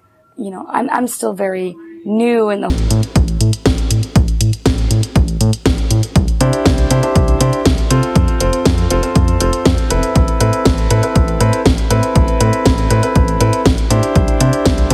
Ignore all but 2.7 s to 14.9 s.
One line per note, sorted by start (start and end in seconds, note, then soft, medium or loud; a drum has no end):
2.70 2.87 A1 medium
2.78 closed hi-hat soft
2.90 3.01 A2 loud
2.90 closed hi-hat medium
3.03 closed hi-hat medium
3.16 3.37 A1 medium
3.16 kick loud
3.16 closed hi-hat medium
3.28 closed hi-hat soft
3.40 3.51 A2 medium
3.40 closed hi-hat medium
3.53 closed hi-hat medium
3.66 3.76 A1 medium
3.66 kick loud
3.66 snare loud
3.66 closed hi-hat medium
3.78 closed hi-hat soft
3.90 4.01 A2 medium
3.90 closed hi-hat medium
4.03 closed hi-hat medium
4.16 4.26 A1 loud
4.16 kick loud
4.16 closed hi-hat medium
4.28 closed hi-hat soft
4.41 4.51 A2 medium
4.41 closed hi-hat medium
4.53 closed hi-hat medium
4.66 4.87 A1 medium
4.66 kick loud
4.66 snare loud
4.66 closed hi-hat medium
4.78 closed hi-hat soft
4.91 5.01 A2 loud
4.91 closed hi-hat medium
5.03 closed hi-hat medium
5.16 5.37 A1 medium
5.16 kick loud
5.16 closed hi-hat medium
5.28 closed hi-hat soft
5.40 5.51 A2 medium
5.40 closed hi-hat medium
5.53 closed hi-hat medium
5.66 5.76 A1 medium
5.66 kick loud
5.66 snare loud
5.66 closed hi-hat medium
5.78 closed hi-hat soft
5.91 6.01 A2 medium
5.91 closed hi-hat medium
6.03 closed hi-hat medium
6.16 6.26 C2 loud
6.16 kick loud
6.16 closed hi-hat medium
6.28 closed hi-hat soft
6.40 6.51 C3 medium
6.40 6.88 D4 medium
6.40 6.88 E4 medium
6.40 6.88 G4 medium
6.40 6.88 C5 medium
6.40 closed hi-hat medium
6.53 closed hi-hat medium
6.66 6.87 C2 medium
6.66 kick loud
6.66 snare loud
6.66 closed hi-hat medium
6.78 closed hi-hat soft
6.90 7.01 C3 medium
6.90 7.01 D4 medium
6.90 7.01 E4 medium
6.90 7.01 G4 medium
6.90 7.01 C5 medium
6.90 closed hi-hat medium
7.03 7.38 D4 medium
7.03 7.38 E4 medium
7.03 7.38 G4 medium
7.03 7.38 C5 medium
7.03 closed hi-hat medium
7.16 7.37 C2 medium
7.16 kick loud
7.16 closed hi-hat medium
7.28 closed hi-hat soft
7.40 7.51 C3 medium
7.40 7.59 D4 medium
7.40 7.59 E4 medium
7.40 7.59 G4 medium
7.40 7.59 C5 loud
7.40 closed hi-hat medium
7.53 closed hi-hat medium
7.65 7.76 C2 loud
7.65 kick loud
7.65 snare loud
7.65 closed hi-hat medium
7.78 closed hi-hat soft
7.90 8.01 C3 medium
7.90 8.38 C4 medium
7.90 8.37 F4 medium
7.90 8.38 A4 medium
7.90 8.38 C5 loud
7.90 closed hi-hat medium
8.03 closed hi-hat medium
8.16 8.26 F2 medium
8.16 kick loud
8.16 closed hi-hat medium
8.28 closed hi-hat soft
8.40 8.51 F1 medium
8.40 8.88 C4 medium
8.40 8.88 F4 medium
8.40 8.88 A4 medium
8.40 8.88 C5 medium
8.40 closed hi-hat medium
8.53 closed hi-hat soft
8.65 8.87 F2 medium
8.65 kick loud
8.65 snare loud
8.65 closed hi-hat soft
8.78 closed hi-hat soft
8.90 9.01 F1 medium
8.90 9.01 C4 medium
8.90 9.01 F4 medium
8.90 9.01 A4 medium
8.90 9.01 C5 medium
8.90 closed hi-hat medium
9.03 9.38 C4 medium
9.03 9.38 F4 medium
9.03 9.38 A4 medium
9.03 9.38 C5 medium
9.03 closed hi-hat medium
9.15 9.37 F2 medium
9.15 kick loud
9.15 closed hi-hat soft
9.28 closed hi-hat soft
9.40 9.51 F1 loud
9.40 9.87 C4 medium
9.40 9.88 F4 medium
9.40 9.88 A4 medium
9.40 9.88 C5 medium
9.40 closed hi-hat medium
9.53 closed hi-hat medium
9.65 9.76 F2 loud
9.65 kick loud
9.65 snare loud
9.65 closed hi-hat soft
9.78 closed hi-hat soft
9.90 10.01 F1 loud
9.90 10.37 C4 medium
9.90 10.38 E4 medium
9.90 10.38 A4 medium
9.90 10.37 B4 medium
9.90 closed hi-hat medium
10.03 closed hi-hat medium
10.16 10.26 A1 loud
10.16 kick loud
10.16 closed hi-hat medium
10.28 closed hi-hat soft
10.40 10.51 A2 medium
10.40 10.88 C4 medium
10.40 10.88 E4 medium
10.40 10.88 A4 medium
10.40 10.88 B4 medium
10.40 closed hi-hat medium
10.53 closed hi-hat soft
10.65 10.87 A1 medium
10.65 kick loud
10.65 snare loud
10.65 closed hi-hat soft
10.78 closed hi-hat soft
10.90 11.01 A2 medium
10.90 11.01 C4 medium
10.90 11.01 E4 medium
10.90 11.01 A4 medium
10.90 11.01 B4 medium
10.90 closed hi-hat medium
11.03 11.38 C4 medium
11.03 11.38 E4 medium
11.03 11.38 A4 medium
11.03 11.38 B4 medium
11.03 closed hi-hat medium
11.16 11.37 A1 medium
11.16 kick loud
11.16 closed hi-hat soft
11.28 closed hi-hat soft
11.40 11.51 A2 medium
11.40 11.59 C4 medium
11.40 11.59 E4 medium
11.40 11.59 A4 medium
11.40 11.59 B4 loud
11.40 closed hi-hat medium
11.53 closed hi-hat soft
11.66 11.76 A1 loud
11.66 kick loud
11.66 snare loud
11.66 closed hi-hat soft
11.78 closed hi-hat soft
11.90 12.01 A2 medium
11.90 12.38 C4 medium
11.90 12.38 E4 medium
11.90 12.38 A4 medium
11.90 12.38 B4 loud
11.90 closed hi-hat medium
12.03 closed hi-hat soft
12.16 12.26 A1 loud
12.16 kick loud
12.16 closed hi-hat soft
12.28 closed hi-hat soft
12.40 12.51 A2 medium
12.40 12.88 C4 medium
12.40 12.88 E4 medium
12.40 12.87 A4 medium
12.40 12.88 B4 medium
12.40 closed hi-hat medium
12.53 closed hi-hat soft
12.66 12.87 A1 medium
12.66 kick loud
12.66 snare loud
12.66 closed hi-hat soft
12.78 closed hi-hat soft
12.90 13.01 A2 medium
12.90 13.01 C4 medium
12.90 13.01 E4 medium
12.90 13.01 A4 medium
12.90 13.01 B4 medium
12.90 closed hi-hat medium
13.03 13.38 C4 medium
13.03 13.38 E4 medium
13.03 13.38 A4 medium
13.03 13.38 B4 medium
13.03 closed hi-hat soft
13.16 13.37 A1 medium
13.16 kick loud
13.16 closed hi-hat medium
13.28 closed hi-hat soft
13.40 13.51 A2 medium
13.40 13.59 C4 medium
13.40 13.59 E4 medium
13.40 13.59 A4 medium
13.40 13.59 B4 loud
13.40 closed hi-hat medium
13.53 closed hi-hat soft
13.66 13.76 A1 medium
13.66 kick loud
13.66 snare loud
13.66 closed hi-hat soft
13.78 closed hi-hat soft
13.90 14.01 A2 medium
13.90 14.37 D4 medium
13.90 14.37 E4 medium
13.90 14.38 G4 medium
13.90 14.38 C5 loud
13.90 closed hi-hat medium
14.03 closed hi-hat soft
14.16 14.26 C2 loud
14.16 kick loud
14.16 closed hi-hat medium
14.28 closed hi-hat soft
14.40 14.51 C3 medium
14.40 14.88 D4 medium
14.40 14.88 E4 medium
14.40 14.88 G4 medium
14.40 14.88 C5 medium
14.40 closed hi-hat medium
14.53 closed hi-hat soft
14.66 14.87 C2 medium
14.66 kick loud
14.66 snare loud
14.66 closed hi-hat soft
14.78 closed hi-hat soft
14.90 14.94 C3 loud
14.90 14.94 D4 medium
14.90 14.94 E4 medium
14.90 14.94 G4 medium
14.90 14.94 C5 medium
14.90 closed hi-hat medium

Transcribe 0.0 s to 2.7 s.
you know, I'm, I'm still very new in the